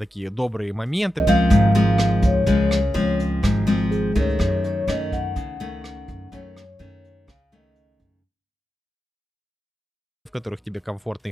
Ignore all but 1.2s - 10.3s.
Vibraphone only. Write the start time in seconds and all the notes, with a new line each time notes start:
1.29 F5
2.26 C#5
4.19 C#5
4.66 C#5
4.89 D#5
5.13 F#5
6.34 C#5
7.30 F5
7.56 D#5